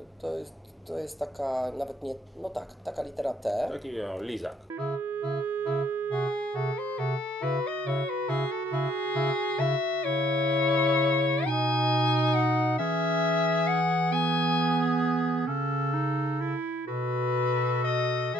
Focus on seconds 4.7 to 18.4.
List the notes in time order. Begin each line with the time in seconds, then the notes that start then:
4.78 C#3 E4 G#4
5.23 C#3 E4
5.66 C#3 E4
6.11 C3 F#4 G#4
6.54 C3 F#4 A4
6.78 C5
6.98 C3 F#4 A4
7.41 C#3 E4 F#4 B4
7.67 D#5
7.86 C#3 E4 C#5
8.09 B4
8.29 C#3 E4 G#4
8.51 A4
8.65 A4
8.72 C#3 E4 G#4
9.15 C#3 E4
9.59 C#3 E4 E5
10.04 C#3 E4 C#5
11.46 B2 D#4 G#5
12.34 F#5
12.78 E3 C#4 G#4 E5
13.67 F#5
14.11 B3 G#4 G#5
15.47 C#3 C#4 A4
15.93 D#4
16.41 E4
16.87 B2 F#4 A4 B4
17.84 D#5
18.33 E3 G#4 E5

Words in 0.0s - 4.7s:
To jest, to jest taka, nawet nie, no tak, taka litera T. Taki o, lizak.